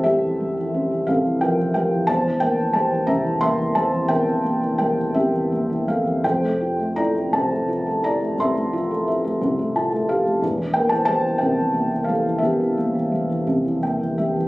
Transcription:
X:1
M:6/8
L:1/16
Q:3/8=58
K:F
V:1 name="Felt piano"
[Ge]6 [Af]2 [Bg]2 [Bg]2 | [ca]2 [Bg]2 [ca]2 [eb]2 [ec']2 [ca]2 | [Bg]4 [Bg]2 [Ge]4 [Af]2 | [cg]4 [db]2 [ca]4 [db]2 |
[ec']6 z2 a2 f2 | z2 [Bg] [ca] [ca]2 [Bg]4 [Af]2 | [Ge]8 g2 e2 |]
V:2 name="Felt piano" clef=bass
[C,,C,E,A,] E, G, E, C E, [C,,C,] E, F, E, G, E, | [E,,,E,,] E, B, E, G, E, [C,,C,] E, B, E, G, E, | [E,,,E,,] E, B, E, G, E, [C,,C,] E, B, E, G, E, | [F,,,F,,] A, F A, E A, [C,,C,] A, F A, E A, |
C,, A, F A, e A, [C,,C,] A, F A, G A, | [E,,,E,,] E, B, E, G, E, [C,,C,] E, B, E, G, E, | [E,,,E,,] E, B, E, G, E, [C,,C,] E, B, E, G, E, |]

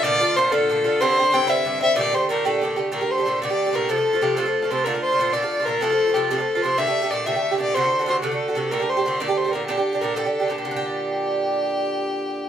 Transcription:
X:1
M:6/8
L:1/16
Q:3/8=125
K:Gdor
V:1 name="Fiddle"
d4 c2 A6 | c4 g2 e4 e2 | d2 c2 B2 A4 G2 | B2 c4 d4 B2 |
A4 G2 A4 c2 | B2 c4 d4 B2 | A4 G2 A4 c2 | e4 d2 e4 d2 |
c4 c2 A6 | B2 c4 d2 c2 B2 | G4 B2 A4 G2 | G12- |
G12 |]
V:2 name="Bouzouki"
[B,,D,A,F]2 [D,A,F]2 [B,,D,A,F]2 [B,,D,A,F]2 [B,,D,A,F]2 [D,A,F]2 | [G,,D,CE]2 [D,CE]2 [G,,D,CE]2 [G,,D,CE]2 [G,,D,CE]2 [D,CE]2 | [B,,D,A,G]2 [D,A,G]2 [B,,D,A,G]2 [B,,D,A,G]2 [B,,D,A,G]2 [D,A,G]2 | [B,,D,A,G] [D,A,G]2 [D,A,G] [B,,D,A,G]2 [B,,D,A,G] [D,A,G]2 [D,A,G] [B,,D,A,G]2 |
[C,F,A,F] [F,A,F]2 [F,A,F] [C,F,A,F]2 [C,F,A,F] [F,A,F]2 [F,A,F] [C,F,A,F]2 | [B,,D,A,F] [D,A,F]2 [D,A,F] [B,,D,A,F]2 [B,,D,A,F] [D,A,F]2 [D,A,F] [B,,D,A,F]2 | [C,F,A,F] [F,A,F]2 [F,A,F] [C,F,A,F]2 [C,F,A,F] [F,A,F]2 [F,A,F] [C,F,A,F]2 | [B,,D,A,G] [D,A,G]2 [D,A,G] [B,,D,A,G]2 [B,,D,A,G] [D,A,G]2 [D,A,G] [B,,D,A,G]2 |
[C,D,A,^F] [D,A,F]2 [D,A,F] [C,D,A,F]2 [C,D,A,F] [D,A,F]2 [D,A,F] [C,D,A,F]2 | [B,,D,A,G] [D,A,G]2 [D,A,G] [B,,D,A,G]2 [B,,D,A,G] [D,A,G]2 [D,A,G] [B,,D,A,G]2 | [B,,D,DG] [D,DG]2 [D,DG] [B,,D,DG]2 [B,,D,DG] [D,DG]2 [D,DG] [B,,D,DG]2 | [B,,D,DG]12- |
[B,,D,DG]12 |]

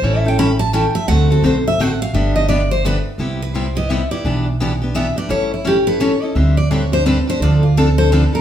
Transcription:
X:1
M:3/4
L:1/16
Q:"Swing" 1/4=171
K:G
V:1 name="Steel-string acoustic guitar"
(3^c2 e2 g2 b2 a2 g2 e2 | f2 A2 c2 e2 f2 =f2 | e2 _e2 d2 c2 B2 z2 | z2 B2 c2 _e2 =e2 d2- |
d2 z6 e2 d2 | ^c2 E2 G2 B2 c2 _e2 | e2 d2 ^c2 =c2 B2 c2 | d2 =F2 A2 c2 B2 _B2 |]
V:2 name="Steel-string acoustic guitar"
[E,G,^CEA]2 [CEA]2 [E,G,CEA] z3 [E,G,CEA] z3 | [D,A,CFA]2 [CFA]2 [D,A,CFA] z3 [D,A,CFA] z3 | [D,G,B,DG]2 [B,DG]2 [D,G,B,DG] z3 [D,G,B,DG] z3 | [C,G,B,EG]2 z2 [C,G,B,EG] z [B,EG]2 [C,G,B,EG] z [B,EG]2 |
[B,,E,B,DG]2 z2 [B,,E,B,DG] z [B,DG]2 [B,,E,B,DG] z [B,DG]2 | [E,G,^CEA]2 z2 [E,G,CEA] z [CEA]2 [E,G,CEA] z [CEA]2 | [D,G,CDG]2 z2 [D,G,CDG] z [CDG]2 [D,G,CDG] z [CDG]2 | [D,=F,CDA]2 z2 [D,F,CDA] z [CDA]2 [D,F,CDA] z [CDA]2 |]
V:3 name="Upright bass" clef=bass
A,,,12 | D,,4 B,,,4 A,,,4 | G,,,12 | C,,12 |
B,,,12 | A,,,12 | D,,12 | D,,12 |]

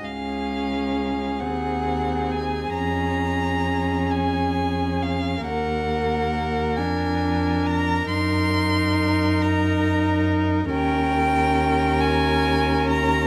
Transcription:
X:1
M:6/8
L:1/8
Q:3/8=45
K:Db
V:1 name="Violin"
f3 g2 a | b3 a2 f | g3 a2 b | c'3 b2 z |
=g3 a2 b |]
V:2 name="Violin"
A6- | A6 | B6- | B6 |
B6 |]
V:3 name="Viola"
D3 C3 | D6 | B,3 =D3 | E6 |
D6 |]
V:4 name="Cello" clef=bass
D,,3 E,,3 | F,,6 | E,,3 F,,3 | G,,6 |
E,,6 |]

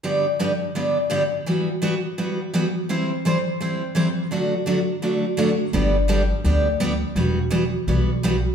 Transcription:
X:1
M:4/4
L:1/16
Q:"Swing" 1/4=168
K:G
V:1 name="Steel-string acoustic guitar"
[G,,D,G,B,DG]2 z2 [G,,D,G,B,DG] z3 [G,,D,G,B,DG]2 z2 [G,,D,G,B,DG] z3 | [E,G,B,F]2 z2 [E,G,B,F] z3 [E,G,B,F]2 z2 [E,G,B,F] z3 | [E,G,CEc]2 z2 [E,G,CEc] z3 [E,G,CEc]2 z2 [E,G,CEc] z3 | [D,F,A,DF]2 z2 [D,F,A,DF] z3 [D,F,A,DF]2 z2 [D,F,A,DF] z3 |
[D,G,B,DG]2 z2 [D,G,B,DG] z3 [D,G,B,DG]2 z2 [D,G,B,DG] z3 | [E,G,B,F]2 z2 [E,G,B,F] z3 [E,G,B,F]2 z2 [E,G,B,F] z3 |]
V:2 name="Upright bass" clef=bass
z16 | z16 | z16 | z16 |
G,,,8 D,,8 | E,,,8 B,,,8 |]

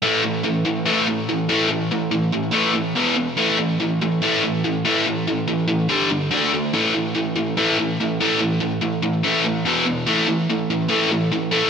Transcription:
X:1
M:4/4
L:1/8
Q:1/4=144
K:Ephr
V:1 name="Overdriven electric guitar" clef=bass
[A,,E,A,] [A,,E,] [A,,E,] [A,,E,] [A,,E,A,] [A,,E,] [A,,E,] [A,,E,A,] | [A,,E,] [A,,E,] [A,,E,] [A,,E,] [A,,E,A,] [A,,E,] [E,,B,,E,] [E,,B,,] | [A,,E,A,] [A,,E,] [A,,E,] [A,,E,] [A,,E,A,] [A,,E,] [A,,E,] [A,,E,A,] | [A,,E,] [A,,E,] [A,,E,] [A,,E,] [G,,D,G,] [G,,D,] [D,A,D] [D,A,] |
[A,,E,A,] [A,,E,] [A,,E,] [A,,E,] [A,,E,A,] [A,,E,] [A,,E,] [A,,E,A,] | [A,,E,] [A,,E,] [A,,E,] [A,,E,] [A,,E,A,] [A,,E,] [E,,B,,E,] [E,,B,,] | [A,,E,A,] [A,,E,] [A,,E,] [A,,E,] [A,,E,A,] [A,,E,] [A,,E,] [A,,E,A,] |]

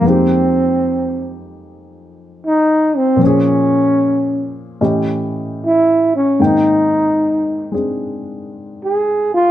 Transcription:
X:1
M:4/4
L:1/8
Q:"Swing" 1/4=76
K:Fdor
V:1 name="Trombone"
C3 z3 E C | _D3 z3 =E ^C | E3 z3 A F |]
V:2 name="Grand piano"
[F,,F,A,B,EG]8 | [B,,F,_DAc]4 [=A,,=E,^CG^d]4 | [A,,E,B,Cg]3 [A,CDA]4- [A,CDA] |]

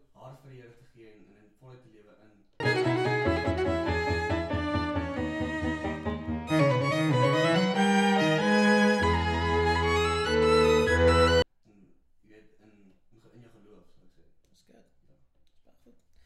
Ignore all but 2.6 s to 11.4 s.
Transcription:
X:1
M:6/8
L:1/16
Q:3/8=96
K:B
V:1 name="Violin"
g f e f g2 e g e f e2 | g4 e2 =d4 c2 | d8- d2 z2 | d' c' b c' d'2 b c' d' e' f'2 |
=g'4 d'2 ^g'6 | b a g a b2 g b c' d' e'2 | f'2 e'2 d'2 g'2 e'2 f'2 |]
V:2 name="Viola"
G F E F G2 E G E F E2 | G4 E2 =D4 C2 | D8- D2 z2 | z6 B6 |
A6 B6 | G12 | =A6 B6 |]
V:3 name="Violin"
D2 D2 D2 C2 C2 C2 | =D2 D2 D2 D2 D2 D2 | B,2 B,2 B,2 =G,2 ^G,2 A,2 | d c B c d2 B c d e f2 |
=g4 d2 ^g6 | G6 G6 | B6 B6 |]
V:4 name="Cello" clef=bass
B,,2 B,,2 B,,2 E,,2 E,,2 E,,2 | E,,2 E,,2 E,,2 E,,2 E,,2 E,,2 | D,,2 D,,2 D,,2 D,,2 D,,2 D,,2 | D, C, B,, C, D,2 B,, C, D, E, F,2 |
=G,4 D,2 ^G,6 | E,,12 | D,,6 E,,6 |]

